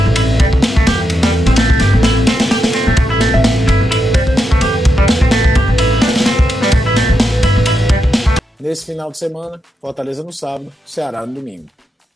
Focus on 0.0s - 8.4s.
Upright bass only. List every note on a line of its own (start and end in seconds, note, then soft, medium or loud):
0.06 0.35 A1 loud
0.40 0.49 G1 medium
0.86 1.40 E2 medium
1.46 1.75 A1 medium
1.80 1.89 G1 loud
1.93 2.22 A1 loud
2.87 2.94 A1 medium
2.97 3.28 A1 loud
3.34 3.63 A1 medium
3.67 3.77 G1 loud
3.81 4.10 A1 medium
4.14 4.24 G1 medium
4.61 5.15 E2 medium
5.21 5.50 A1 medium
5.55 5.65 G1 loud
5.68 5.97 A1 medium
6.72 7.03 A1 loud
7.09 7.38 A1 medium
7.43 7.52 G1 loud
7.56 7.85 A1 loud
7.89 7.99 G1 medium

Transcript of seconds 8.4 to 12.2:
nesse final de semana. Fortaleza no sábado, Ceará no domingo.